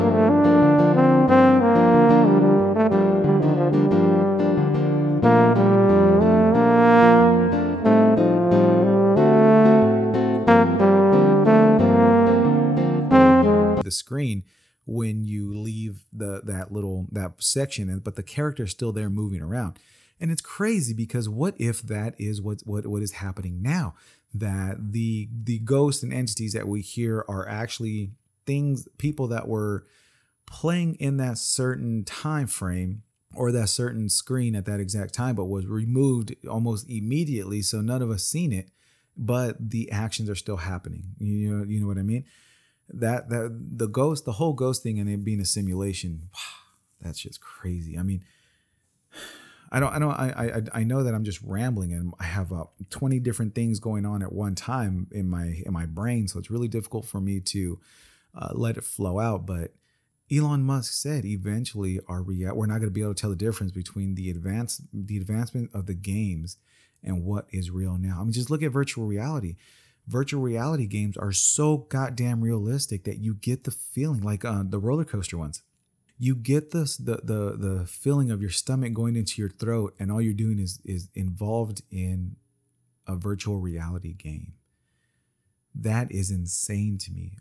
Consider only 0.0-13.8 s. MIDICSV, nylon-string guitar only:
0, 0, Header, 1, 2, 480
1, 0, Start_track
1, 0, Key_signature, -2, "minor"
1, 0, Tempo, 657174
1, 1896, Time_signature, 4, 2, 24, 8
1, 3816, Key_signature, -2, "major"
1, 10090, End_track
2, 0, Start_track
2, 0, Title_t, "Nylon-string guitar"
2, 0, Program_c, 0, 24
2, 0, Note_on_c, 0, 43, 61
2, 0, Note_on_c, 0, 53, 59
2, 0, Note_on_c, 0, 58, 54
2, 0, Note_on_c, 0, 62, 57
2, 296, Note_off_c, 0, 53, 0
2, 299, Note_off_c, 0, 58, 0
2, 300, Note_off_c, 0, 62, 0
2, 322, Note_on_c, 0, 53, 67
2, 325, Note_on_c, 0, 58, 65
2, 331, Note_on_c, 0, 62, 62
2, 430, Note_off_c, 0, 43, 0
2, 452, Note_on_c, 0, 50, 64
2, 530, Note_off_c, 0, 53, 0
2, 532, Note_off_c, 0, 58, 0
2, 535, Note_off_c, 0, 62, 0
2, 574, Note_on_c, 0, 53, 63
2, 578, Note_on_c, 0, 58, 61
2, 581, Note_on_c, 0, 62, 65
2, 897, Note_off_c, 0, 53, 0
2, 898, Note_off_c, 0, 58, 0
2, 900, Note_off_c, 0, 62, 0
2, 910, Note_off_c, 0, 50, 0
2, 932, Note_on_c, 0, 43, 66
2, 934, Note_on_c, 0, 53, 55
2, 938, Note_on_c, 0, 58, 58
2, 942, Note_on_c, 0, 62, 64
2, 1159, Note_off_c, 0, 53, 0
2, 1162, Note_off_c, 0, 58, 0
2, 1163, Note_off_c, 0, 62, 0
2, 1280, Note_on_c, 0, 53, 61
2, 1285, Note_on_c, 0, 58, 52
2, 1285, Note_on_c, 0, 62, 61
2, 1390, Note_off_c, 0, 43, 0
2, 1417, Note_on_c, 0, 50, 73
2, 1490, Note_off_c, 0, 53, 0
2, 1491, Note_off_c, 0, 58, 0
2, 1492, Note_off_c, 0, 62, 0
2, 1528, Note_on_c, 0, 53, 63
2, 1535, Note_on_c, 0, 58, 55
2, 1538, Note_on_c, 0, 62, 67
2, 1853, Note_off_c, 0, 53, 0
2, 1857, Note_off_c, 0, 58, 0
2, 1858, Note_off_c, 0, 62, 0
2, 1872, Note_off_c, 0, 50, 0
2, 1895, Note_on_c, 0, 43, 63
2, 2129, Note_on_c, 0, 53, 48
2, 2134, Note_on_c, 0, 62, 57
2, 2135, Note_on_c, 0, 58, 54
2, 2352, Note_off_c, 0, 43, 0
2, 2367, Note_on_c, 0, 50, 75
2, 2455, Note_off_c, 0, 53, 0
2, 2456, Note_off_c, 0, 58, 0
2, 2457, Note_off_c, 0, 62, 0
2, 2500, Note_on_c, 0, 53, 60
2, 2503, Note_on_c, 0, 58, 60
2, 2507, Note_on_c, 0, 62, 67
2, 2700, Note_off_c, 0, 53, 0
2, 2701, Note_off_c, 0, 58, 0
2, 2703, Note_off_c, 0, 62, 0
2, 2724, Note_on_c, 0, 53, 55
2, 2727, Note_on_c, 0, 58, 57
2, 2731, Note_on_c, 0, 62, 64
2, 2812, Note_off_c, 0, 53, 0
2, 2812, Note_off_c, 0, 58, 0
2, 2815, Note_off_c, 0, 62, 0
2, 2828, Note_off_c, 0, 50, 0
2, 2856, Note_on_c, 0, 53, 58
2, 2857, Note_on_c, 0, 43, 72
2, 2860, Note_on_c, 0, 58, 54
2, 2863, Note_on_c, 0, 62, 59
2, 3080, Note_off_c, 0, 53, 0
2, 3083, Note_off_c, 0, 58, 0
2, 3085, Note_off_c, 0, 62, 0
2, 3205, Note_on_c, 0, 53, 57
2, 3208, Note_on_c, 0, 58, 57
2, 3212, Note_on_c, 0, 62, 61
2, 3313, Note_off_c, 0, 43, 0
2, 3340, Note_on_c, 0, 50, 71
2, 3412, Note_off_c, 0, 53, 0
2, 3413, Note_off_c, 0, 58, 0
2, 3415, Note_off_c, 0, 62, 0
2, 3465, Note_on_c, 0, 53, 56
2, 3465, Note_on_c, 0, 58, 68
2, 3468, Note_on_c, 0, 62, 54
2, 3794, Note_off_c, 0, 50, 0
2, 3801, Note_off_c, 0, 53, 0
2, 3801, Note_off_c, 0, 58, 0
2, 3802, Note_off_c, 0, 62, 0
2, 3816, Note_on_c, 0, 46, 73
2, 3822, Note_on_c, 0, 53, 61
2, 3822, Note_on_c, 0, 57, 57
2, 3826, Note_on_c, 0, 62, 69
2, 4019, Note_off_c, 0, 53, 0
2, 4021, Note_off_c, 0, 57, 0
2, 4022, Note_off_c, 0, 62, 0
2, 4055, Note_on_c, 0, 53, 52
2, 4059, Note_on_c, 0, 57, 60
2, 4063, Note_on_c, 0, 62, 66
2, 4197, Note_off_c, 0, 53, 0
2, 4199, Note_off_c, 0, 57, 0
2, 4200, Note_off_c, 0, 62, 0
2, 4272, Note_off_c, 0, 46, 0
2, 4302, Note_on_c, 0, 53, 57
2, 4304, Note_on_c, 0, 41, 71
2, 4306, Note_on_c, 0, 57, 51
2, 4310, Note_on_c, 0, 62, 61
2, 4500, Note_off_c, 0, 53, 0
2, 4502, Note_off_c, 0, 57, 0
2, 4504, Note_off_c, 0, 62, 0
2, 4533, Note_on_c, 0, 53, 52
2, 4539, Note_on_c, 0, 57, 45
2, 4542, Note_on_c, 0, 62, 56
2, 4675, Note_off_c, 0, 53, 0
2, 4679, Note_off_c, 0, 57, 0
2, 4679, Note_off_c, 0, 62, 0
2, 4756, Note_off_c, 0, 41, 0
2, 4777, Note_on_c, 0, 46, 64
2, 4780, Note_on_c, 0, 53, 53
2, 4785, Note_on_c, 0, 62, 64
2, 5098, Note_off_c, 0, 53, 0
2, 5101, Note_off_c, 0, 62, 0
2, 5125, Note_on_c, 0, 53, 58
2, 5135, Note_on_c, 0, 62, 66
2, 5232, Note_off_c, 0, 46, 0
2, 5254, Note_on_c, 0, 41, 71
2, 5452, Note_off_c, 0, 53, 0
2, 5456, Note_off_c, 0, 62, 0
2, 5490, Note_on_c, 0, 53, 54
2, 5493, Note_on_c, 0, 57, 58
2, 5499, Note_on_c, 0, 62, 60
2, 5647, Note_off_c, 0, 53, 0
2, 5649, Note_off_c, 0, 57, 0
2, 5650, Note_off_c, 0, 62, 0
2, 5711, Note_off_c, 0, 41, 0
2, 5732, Note_on_c, 0, 55, 55
2, 5734, Note_on_c, 0, 45, 67
2, 5738, Note_on_c, 0, 60, 61
2, 5740, Note_on_c, 0, 63, 64
2, 5935, Note_off_c, 0, 55, 0
2, 5937, Note_off_c, 0, 60, 0
2, 5937, Note_off_c, 0, 63, 0
2, 5965, Note_on_c, 0, 55, 59
2, 5971, Note_on_c, 0, 63, 63
2, 5972, Note_on_c, 0, 60, 56
2, 6112, Note_off_c, 0, 55, 0
2, 6113, Note_off_c, 0, 60, 0
2, 6114, Note_off_c, 0, 63, 0
2, 6191, Note_off_c, 0, 45, 0
2, 6216, Note_on_c, 0, 45, 75
2, 6219, Note_on_c, 0, 55, 64
2, 6222, Note_on_c, 0, 63, 65
2, 6224, Note_on_c, 0, 60, 57
2, 6525, Note_off_c, 0, 55, 0
2, 6526, Note_off_c, 0, 60, 0
2, 6527, Note_off_c, 0, 63, 0
2, 6672, Note_off_c, 0, 45, 0
2, 6692, Note_on_c, 0, 50, 73
2, 6695, Note_on_c, 0, 57, 57
2, 6698, Note_on_c, 0, 60, 58
2, 6700, Note_on_c, 0, 66, 63
2, 6919, Note_off_c, 0, 57, 0
2, 6921, Note_off_c, 0, 60, 0
2, 6922, Note_off_c, 0, 66, 0
2, 7044, Note_on_c, 0, 57, 56
2, 7049, Note_on_c, 0, 60, 54
2, 7052, Note_on_c, 0, 66, 67
2, 7149, Note_off_c, 0, 50, 0
2, 7172, Note_on_c, 0, 45, 74
2, 7371, Note_off_c, 0, 57, 0
2, 7372, Note_off_c, 0, 60, 0
2, 7372, Note_off_c, 0, 66, 0
2, 7405, Note_on_c, 0, 57, 61
2, 7408, Note_on_c, 0, 60, 66
2, 7413, Note_on_c, 0, 66, 69
2, 7564, Note_off_c, 0, 57, 0
2, 7566, Note_off_c, 0, 60, 0
2, 7567, Note_off_c, 0, 66, 0
2, 7629, Note_off_c, 0, 45, 0
2, 7647, Note_on_c, 0, 43, 71
2, 7648, Note_on_c, 0, 53, 53
2, 7651, Note_on_c, 0, 58, 62
2, 7653, Note_on_c, 0, 60, 63
2, 7852, Note_off_c, 0, 53, 0
2, 7853, Note_off_c, 0, 58, 0
2, 7855, Note_off_c, 0, 60, 0
2, 7882, Note_on_c, 0, 53, 49
2, 7885, Note_on_c, 0, 58, 54
2, 7889, Note_on_c, 0, 60, 63
2, 8029, Note_off_c, 0, 53, 0
2, 8031, Note_off_c, 0, 58, 0
2, 8031, Note_off_c, 0, 60, 0
2, 8107, Note_off_c, 0, 43, 0
2, 8123, Note_on_c, 0, 50, 69
2, 8127, Note_on_c, 0, 58, 55
2, 8129, Note_on_c, 0, 53, 59
2, 8132, Note_on_c, 0, 60, 61
2, 8271, Note_off_c, 0, 53, 0
2, 8272, Note_off_c, 0, 58, 0
2, 8273, Note_off_c, 0, 60, 0
2, 8363, Note_on_c, 0, 53, 42
2, 8367, Note_on_c, 0, 58, 45
2, 8370, Note_on_c, 0, 60, 60
2, 8569, Note_off_c, 0, 53, 0
2, 8572, Note_off_c, 0, 58, 0
2, 8572, Note_off_c, 0, 60, 0
2, 8585, Note_off_c, 0, 50, 0
2, 8609, Note_on_c, 0, 43, 72
2, 8612, Note_on_c, 0, 53, 59
2, 8615, Note_on_c, 0, 58, 52
2, 8619, Note_on_c, 0, 60, 60
2, 8838, Note_off_c, 0, 53, 0
2, 8838, Note_off_c, 0, 58, 0
2, 8840, Note_off_c, 0, 60, 0
2, 8956, Note_on_c, 0, 53, 58
2, 8959, Note_on_c, 0, 58, 61
2, 8961, Note_on_c, 0, 60, 69
2, 9067, Note_off_c, 0, 43, 0
2, 9091, Note_on_c, 0, 50, 75
2, 9286, Note_off_c, 0, 53, 0
2, 9287, Note_off_c, 0, 58, 0
2, 9288, Note_off_c, 0, 60, 0
2, 9325, Note_on_c, 0, 53, 59
2, 9329, Note_on_c, 0, 58, 60
2, 9332, Note_on_c, 0, 60, 68
2, 9483, Note_off_c, 0, 53, 0
2, 9485, Note_off_c, 0, 58, 0
2, 9486, Note_off_c, 0, 60, 0
2, 9547, Note_off_c, 0, 50, 0
2, 9576, Note_on_c, 0, 41, 69
2, 9578, Note_on_c, 0, 51, 60
2, 9581, Note_on_c, 0, 56, 57
2, 9583, Note_on_c, 0, 60, 72
2, 9715, Note_off_c, 0, 51, 0
2, 9718, Note_off_c, 0, 56, 0
2, 9718, Note_off_c, 0, 60, 0
2, 9804, Note_on_c, 0, 51, 55
2, 9807, Note_on_c, 0, 56, 52
2, 9811, Note_on_c, 0, 60, 59
2, 9949, Note_off_c, 0, 51, 0
2, 9950, Note_off_c, 0, 56, 0
2, 9952, Note_off_c, 0, 60, 0
2, 10030, Note_off_c, 0, 41, 0
2, 10056, Note_on_c, 0, 48, 75
2, 10056, Note_on_c, 0, 51, 60
2, 10058, Note_on_c, 0, 56, 55
2, 10058, Note_on_c, 0, 60, 67
2, 10090, Note_off_c, 0, 48, 0
2, 10090, Note_off_c, 0, 51, 0
2, 10090, Note_off_c, 0, 56, 0
2, 10090, Note_off_c, 0, 60, 0
2, 10090, End_track
0, 0, End_of_file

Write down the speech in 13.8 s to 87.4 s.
the screen when you leave the that little that section and but the character is still there moving around. And it's crazy because what if that is what what what is happening now? That the the ghosts and entities that we hear are actually things people that were playing in that certain time frame or that certain screen at that exact time, but was removed almost immediately. So none of us seen it, but the actions are still happening. You know, you know what I mean? That that the ghost, the whole ghost thing, and it being a simulation. Wow, that's just crazy. I mean, I don't, I don't, I, I, I know that I'm just rambling, and I have uh, 20 different things going on at one time in my in my brain, so it's really difficult for me to uh, let it flow out. But Elon Musk said eventually our rea- we're not going to be able to tell the difference between the advance the advancement of the games and what is real now. I mean, just look at virtual reality. Virtual reality games are so goddamn realistic that you get the feeling like uh, the roller coaster ones. You get the the the feeling of your stomach going into your throat, and all you're doing is is involved in a virtual reality game that is insane to me.